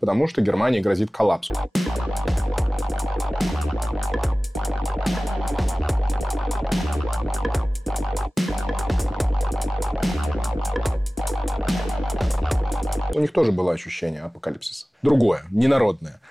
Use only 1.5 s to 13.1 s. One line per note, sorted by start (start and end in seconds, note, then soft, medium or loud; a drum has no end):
1.50 1.64 G1 loud
1.55 closed hi-hat medium
1.75 snare loud
1.75 closed hi-hat medium
1.86 2.05 A#1 loud
1.86 cross-stick medium
1.96 closed hi-hat medium
2.07 2.26 G1 loud
2.17 closed hi-hat medium
2.28 2.56 G1 loud
2.28 kick loud
2.28 snare soft
2.37 kick medium
2.37 open hi-hat medium
2.58 2.88 G1 loud
2.58 kick loud
2.58 closed hi-hat medium
2.79 closed hi-hat soft
2.90 3.29 G1 loud
2.90 closed hi-hat soft
2.99 closed hi-hat medium
3.20 closed hi-hat medium
3.31 3.50 F1 loud
3.41 snare loud
3.41 closed hi-hat medium
3.52 3.71 D2 loud
3.61 closed hi-hat soft
3.72 3.91 A1 loud
3.82 closed hi-hat medium
3.93 4.12 G1 loud
4.03 open hi-hat medium
4.14 4.33 A1 medium
4.14 cross-stick medium
4.23 kick loud
4.23 closed hi-hat medium
4.44 closed hi-hat soft
4.55 4.95 G1 loud
4.55 closed hi-hat soft
4.65 closed hi-hat medium
4.86 closed hi-hat medium
4.97 5.54 G1 loud
5.06 snare loud
5.06 closed hi-hat medium
5.17 cross-stick medium
5.27 closed hi-hat medium
5.48 closed hi-hat medium
5.54 5.78 F#1 loud
5.59 kick loud
5.59 snare soft
5.68 open hi-hat medium
5.79 5.87 D2 loud
5.89 6.19 G1 loud
5.89 kick loud
5.89 closed hi-hat medium
6.10 closed hi-hat medium
6.21 6.60 G1 loud
6.21 closed hi-hat soft
6.30 closed hi-hat medium
6.51 closed hi-hat medium
6.62 6.81 F1 loud
6.72 snare loud
6.72 closed hi-hat medium
6.83 7.02 D2 loud
6.93 closed hi-hat medium
7.03 7.22 A1 loud
7.13 closed hi-hat medium
7.24 7.43 G1 loud
7.34 open hi-hat medium
7.45 7.64 A1 loud
7.45 cross-stick medium
7.55 kick loud
7.55 closed hi-hat medium
7.75 closed hi-hat medium
7.86 8.26 G1 loud
7.86 closed hi-hat soft
7.96 closed hi-hat medium
8.17 closed hi-hat medium
8.37 snare loud
8.37 closed hi-hat medium
8.48 8.88 G1 loud
8.48 cross-stick medium
8.58 closed hi-hat medium
8.69 cross-stick medium
8.79 closed hi-hat medium
8.90 9.09 G1 loud
8.90 kick loud
8.90 snare soft
8.99 kick medium
8.99 open hi-hat loud
9.10 9.18 G1 loud
9.20 9.50 G1 loud
9.20 kick loud
9.20 closed hi-hat medium
9.41 closed hi-hat medium
9.52 9.91 G1 loud
9.52 closed hi-hat soft
9.62 closed hi-hat medium
9.82 closed hi-hat medium
9.93 10.12 F1 loud
10.03 snare loud
10.03 closed hi-hat medium
10.14 10.33 D2 loud
10.24 closed hi-hat medium
10.35 10.53 A1 loud
10.44 closed hi-hat medium
10.55 10.74 G1 loud
10.65 open hi-hat loud
10.76 10.95 A1 medium
10.76 cross-stick medium
10.86 kick loud
10.86 closed hi-hat medium
11.06 closed hi-hat medium
11.17 11.57 G1 loud
11.17 closed hi-hat soft
11.27 closed hi-hat medium
11.48 closed hi-hat medium
11.59 12.40 G1 loud
11.68 snare loud
11.68 closed hi-hat medium
11.79 cross-stick medium
11.89 closed hi-hat medium
12.10 closed hi-hat medium
12.21 kick loud
12.21 snare soft
12.31 open hi-hat loud
12.42 12.50 D2 loud
12.51 12.81 G1 loud
12.51 kick loud
12.51 closed hi-hat medium
12.72 closed hi-hat medium
12.83 13.13 G1 loud
12.83 closed hi-hat soft
12.92 closed hi-hat medium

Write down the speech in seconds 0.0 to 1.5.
потому что Германии грозит коллапс.